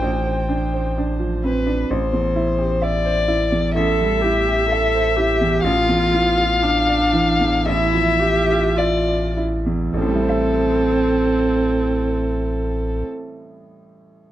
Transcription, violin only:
Already playing: G5
1.44 B4
1.90 C5
2.82 D5
3.74 E5
5.63 F5
7.65 E5
8.78 D5
9.95 A4

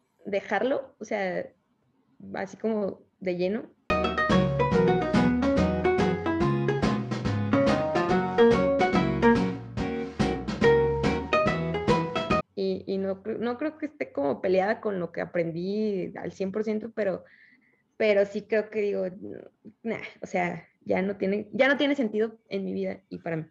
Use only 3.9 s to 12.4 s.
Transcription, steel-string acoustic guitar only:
Already playing: B2 F#3 A#3 D#4 F#4
4.29 B2 F#3 A#3 D#4 F#4
4.71 B2 E3 F#3 B3 F#4 G#4
5.13 B2 E3 F#3 B3 F#4 G#4
5.56 B2 E3 F#3 B3 F#4 G#4
5.98 B2 E3 F#3 B3 F#4 G#4
6.40 C#3 G#3 B3 F4 G#4
6.82 C#3 G#3 B3 F4 G#4
7.25 C#3 G#3 B3 F4 G#4
7.66 C#3 G#3 B3 F4 G#4
8.08 C#3 F#3 A#3 C#4 F#4
8.50 C#3 F#3 A#3 C#4 F#4
8.93 C#3 F#3 A#3 C#4 F#4
9.35 C#3 F#3 A#3 C#4 F#4
9.78 D#3 A#3 C#4 F#4 A#4
10.19 D#3 A#3 C#4 F#4 A#4
10.61 D#3 A#3 C#4 F#4 A#4
11.03 D#3 A#3 C#4 F#4 A#4
11.46 E3 B3 E4 F#4
11.87 E3 B3 E4 F#4
12.30 E3 B3 E4 F#4

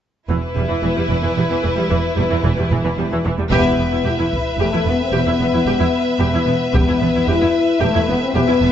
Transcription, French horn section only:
3.51 B3
4.07 E4
4.60 A3
4.88 B3
5.01 C4
5.15 B3
6.75 B3
7.27 E4
7.80 A3
8.07 B3
8.21 C4
8.35 B3

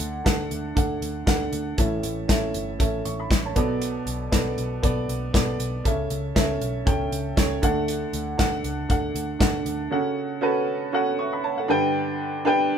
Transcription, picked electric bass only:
0.00 D2
0.26 D2
0.51 D2
0.77 D2
1.01 D2
1.27 D2
1.52 D2
1.78 A1
2.04 A1
2.29 A1
2.55 G1
2.80 A1
3.06 A1
3.30 A1
3.56 B1
4.06 B1
4.33 B1
4.58 B1
4.83 B1
5.09 B1
5.34 B1
5.59 B1
5.85 C#2
6.11 C#2
6.36 C#2
6.61 B1
6.87 C#2
7.12 C#2
7.37 C#2
7.63 D2
8.13 D2
8.39 D2
8.64 C#2
8.89 D2
9.15 D2
9.40 D2
9.66 D2

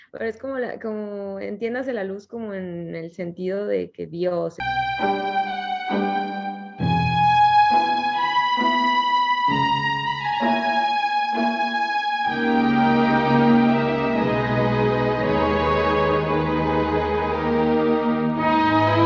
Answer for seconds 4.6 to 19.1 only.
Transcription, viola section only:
5.02 G3 D4
5.93 G3 D4
7.73 B3 E4
8.61 B3 E4
10.43 A#3 E4
11.36 A#3 E4
12.27 A#3 D#4
14.18 G#3 D#4
15.21 G#3 D#4
16.27 G#3 D#4
17.34 A#3 D#4
18.38 D#4
18.87 E4

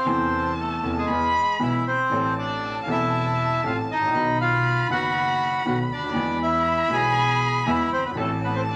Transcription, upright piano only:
0.05 E2 C3 E3 A3 E4
0.83 E2 C3 E3 A3 E4
1.08 E2 E3 G#3 B3 G#4
1.59 B1 B2 E3 G#3 B3 G#4
2.10 A1 A2 E3 A3 C4 A4
2.86 E1 E2 E3 A3 C4
2.90 A4
3.64 A1 A2 E3 A3 C4 A4
3.95 G#1
4.01 A1
4.07 A#1
4.13 B1 B2 D#3 F#3 B3 D#4
4.89 F#1 F#2 D#3 F#3 B3 F#4
5.65 B1 B2 D#3 F#3 B3 F#4
5.98 C#2
6.03 D2
6.10 D#2
6.15 E2 E3 G#3 B3 G#4
6.88 B1 B2 E3 G#3 B3 G#4
7.66 E2 E3 G#3 B3 G#4
7.98 F#1
8.05 G1
8.11 G#1
8.15 A1 A2 E3 A3 C4
8.19 A4

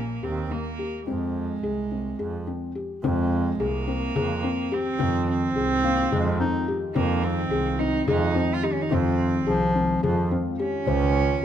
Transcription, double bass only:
Already playing: A#1
0.23 D#2
1.07 F2
1.63 C2
2.19 F2
3.03 F2
3.59 C2
4.16 F2
4.99 F2
5.55 C2
6.11 F2
6.96 F2
7.51 C2
8.07 F2
8.90 F2
9.46 C2
10.02 F2
10.86 C#2

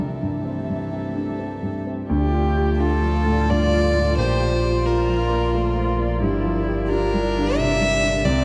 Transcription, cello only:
0.00 E3
2.10 G4
2.80 F4
4.19 G4
4.53 F4
6.23 E4
6.89 D4
8.26 C4

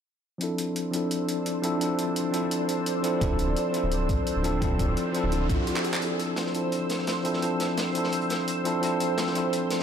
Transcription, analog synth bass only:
3.21 D1
3.48 D1
3.83 D1
4.09 A1
4.36 D1
4.62 D1
4.88 D1
5.24 D1
5.50 A1
6.02 D1
6.29 D1
6.64 D1
6.90 A1
7.17 D1
7.42 D1
7.69 D1
8.04 D1
8.30 A1
8.57 D1
8.83 D1
9.09 D1
9.44 D1
9.70 A1

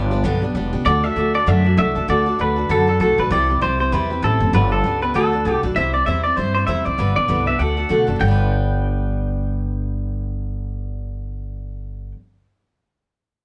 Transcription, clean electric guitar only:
0.86 D5
1.04 E5
1.35 D5
1.48 E5
1.78 E5
2.10 D5
2.41 B4
2.71 A4
2.89 A4
3.01 A4
3.20 B4
3.32 D5
3.62 C5
3.80 C5
3.93 B4
4.24 A4
4.55 B4
4.72 A4
5.02 B4
5.16 A4
5.76 E5
5.94 D5
6.06 E5
6.24 D5
6.36 C5
6.55 C5
6.67 E5
6.85 D5
7.16 D5
7.47 E5
7.59 F#5
8.21 G5

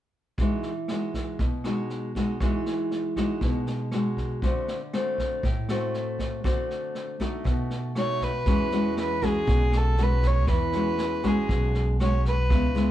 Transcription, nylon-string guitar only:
0.40 E3 G#3 D#4 F#4
0.91 G#3 D#4 F#4
1.40 B2
1.65 G#3 D#4 F#4
2.16 G#3 D#4 F#4
2.42 E3 G#3 D#4 F#4
3.17 G#3 D#4 F#4
3.42 B2
3.93 G#3 D#4 F#4
4.43 D3 A3 C4 F#4
4.94 A3 C4 F#4
5.44 A2
5.70 A3 C4 F#4
6.44 D3 A3 C4 F#4
7.20 A3 D#4 F#4
7.44 B2
7.97 A3 D#4 F#4
8.47 E3 G#3 C#4 F#4
8.72 G#3 C#4 F#4
9.22 G#3 C#4 F#4
9.47 B2
9.98 G#3 C#4 F#4
10.48 E3
10.74 G#3 C#4 F#4
11.24 G#3 C#4 F#4
11.51 B2
12.00 G#3 C#4 F#4
12.50 C#3 G#3 B3 E4
12.75 G#3 B3 E4

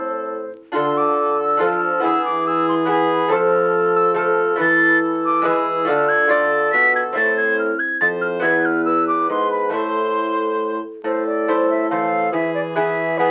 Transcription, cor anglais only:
Already playing: A4
0.76 A4
1.62 A4
2.04 G#4
2.46 G#4
2.89 G#4
3.31 A4
4.17 A4
4.60 A4
5.45 G#4
5.88 A4
6.30 A4
7.16 C5
8.02 C5
8.44 B4
8.87 B4
9.74 C5
11.04 A4
12.31 G#4
12.75 G#4
13.19 G#4

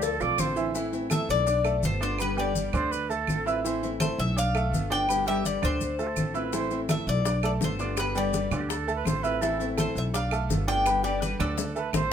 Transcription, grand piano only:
Already playing: F3 F4 A4
0.20 F3 F4 A4
0.56 E3 E4 E5
0.75 E3 E4 E5
1.10 A3 A4 A5
1.46 D4 D5 D6
1.64 A3 A4 A5
2.01 D4 D5 D6
2.19 B3 B4 B5
2.37 G3 G4 G5
2.73 D3 D4 D5
3.10 A3 A4 A5
3.46 E4 E5 E6
3.64 E3 E4 E5
4.00 A3 A4 A5
4.36 D4 D5 D6
4.54 A3 A4 A5
4.90 D4 D5 D6
5.09 B3 B4 B5
5.27 G3 G4 G5
5.62 D3 D4 D5
5.99 A3 A4 A5
6.34 E4 E5 E6
6.53 E3 E4 E5
6.89 A3 A4 A5
7.25 D4 D5 D6
7.43 A3 A4 A5
7.80 D4 D5 D6
7.97 B3 B4 B5
8.15 G3 G4 G5
8.52 D3 D4 D5
8.88 A3 A4 A5
9.23 E4 E5 E6
9.42 E3 E4 E5
9.77 A3 A4 A5
10.14 D4 D5 D6
10.32 A3 A4 A5
10.68 D4 D5 D6
10.86 B3 B4 B5
11.04 G3 G4 G5
11.40 D3 D4 D5
11.75 A3 A4 A5

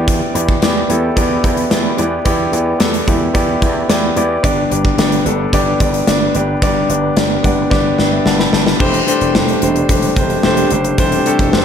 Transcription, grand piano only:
Already playing: E3 B3 E4 G4 D5
0.34 B3 E4 G4 D5
0.62 B3 E4 G4 D5
0.88 B3 E4 G4 A4
1.16 B3 E4 G4 D5
1.44 B3 E4 G4 D5
1.70 B3 E4 G4 D5
1.97 E3 B3 E4 G4 D5
2.25 B3 E4 G4 D5
2.52 B3 E4 G4 D5
2.79 B3 E4 G4 A4
3.07 B3 E4 G4 D5
3.34 B3 E4 G4 D5
3.62 B3 E4 G4 D5
3.88 B3 E4 G4 D5
4.16 B3 E4 G4 D5
4.43 G2 B3 D4 G4 D5
4.70 B3 D4 G4 D5
4.98 B3 D4 G4 D5
5.25 B3 D4 G4 A4
5.53 B3 D4 G4 D5
5.80 B3 D4 G4 D5
6.07 B3 D4 G4 D5
6.35 B3 D4 G4 D5
6.62 G2 B3 D4 G4 D5
6.90 B3 D4 G4 D5
7.16 B3 D4 G4 D5
7.43 B3 D4 G4 D5 F#5
7.70 B3 D4 G4 D5 G5
8.12 E5
8.26 F#5 A5
8.39 G5 B5
8.53 A5
8.67 B5
8.79 E3 A3 D4 G4 C5
9.07 A3 D4 G4 C5
9.35 A3 D4 G4 C5
9.62 A3 D4 G4 C5
9.89 A3 D4 G4 C5
10.16 A3 D4 G4 C5
10.44 A3 D4 G4 C5
10.71 A3 D4 G4 C5
10.98 E3 A3 D4 G4 C5
11.26 A3 D4 G4 A4
11.53 A3 D4 G4 C5

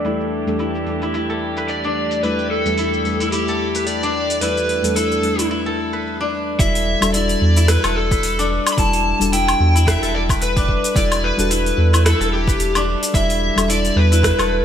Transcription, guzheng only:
Already playing: D4 A4 B4
0.05 E4
0.60 E4
1.03 E4
1.15 E4
1.30 A4
1.57 B4
1.85 D4
2.24 E4
2.79 E4
3.21 E4
3.33 E4
3.49 A4
3.76 B4
4.03 D4
4.43 E4
4.96 E4
5.39 E4
5.51 E4
5.66 A4
5.93 B4
6.21 D4
6.60 E4
7.15 E4
7.57 E4
7.69 E4
7.84 A4
8.12 B4
8.39 D4
8.78 E4
9.33 E4
9.75 E4
9.87 E4
10.03 A4
10.29 B4
10.57 D4
10.96 E4
11.50 E4
11.93 E4
12.06 E4
12.21 A4
12.48 B4
12.76 D4
13.14 E4
13.69 E4
14.12 E4
14.24 E4
14.39 A4

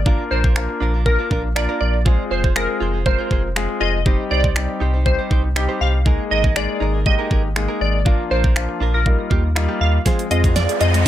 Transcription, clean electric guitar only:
0.06 D4 F4 A#4
0.31 D4 F4 A#4
0.44 D4 F4 A#4
0.69 muted clean electric guitar stroke
0.80 D4 F4 A#4
0.94 D4 F4 A#4
1.06 muted clean electric guitar stroke
1.19 D4 F4 A#4
1.30 D4 F4 A#4
1.44 muted clean electric guitar stroke
1.56 muted clean electric guitar stroke
1.69 D4 F4 A#4
1.81 muted clean electric guitar stroke
1.94 muted clean electric guitar stroke
2.05 F4 G#4 C5
2.30 F4 G#4 C5
2.44 F4 G#4 C5
2.56 muted clean electric guitar stroke
2.69 muted clean electric guitar stroke
2.80 F4 G#4 C5
2.94 F4 G#4 C5
3.06 muted clean electric guitar stroke
3.19 F4 G#4 C5
3.30 F4 G#4 C5
3.44 muted clean electric guitar stroke
3.69 muted clean electric guitar stroke
3.81 F4 G#4 C5
3.94 muted clean electric guitar stroke
4.05 D#4 G4 C5
4.30 D#4 G4 C5
4.44 D#4 G4 C5
4.69 muted clean electric guitar stroke
4.80 D#4 G4 C5
4.94 D#4 G4 C5
5.06 muted clean electric guitar stroke
5.19 D#4 G4 C5
5.30 D#4 G4 C5
5.44 muted clean electric guitar stroke
5.56 muted clean electric guitar stroke
5.69 D#4 G4 C5
5.81 D#4 G4 C5
5.94 muted clean electric guitar stroke
6.05 D#4 G#4 A#4
6.31 D#4 G#4 A#4
6.44 D#4 G#4 A#4
6.56 muted clean electric guitar stroke
6.69 muted clean electric guitar stroke
6.80 D#4 G#4 A#4
6.94 D#4 G#4 A#4
7.06 muted clean electric guitar stroke
7.19 D#4 G#4 A#4
7.30 D#4 G#4 A#4
7.44 muted clean electric guitar stroke
7.55 muted clean electric guitar stroke
7.69 D#4 G#4 A#4
7.94 muted clean electric guitar stroke
8.05 D4 F4 A#4
8.30 D4 F4 A#4
8.44 D4 F4 A#4
8.56 muted clean electric guitar stroke
8.69 muted clean electric guitar stroke
8.80 D4 F4 A#4
8.94 D4 F4 A#4
9.06 muted clean electric guitar stroke
9.19 muted clean electric guitar stroke
9.30 A#3 F4 G4
9.44 muted clean electric guitar stroke
9.56 muted clean electric guitar stroke
9.69 A#3 F4 G4
9.94 muted clean electric guitar stroke
10.05 F4 G#4 C5
10.30 F4 G#4 C5
10.44 F4 G#4 C5
10.69 muted clean electric guitar stroke
10.80 F4 G#4 C5
10.94 F4 G#4 C5

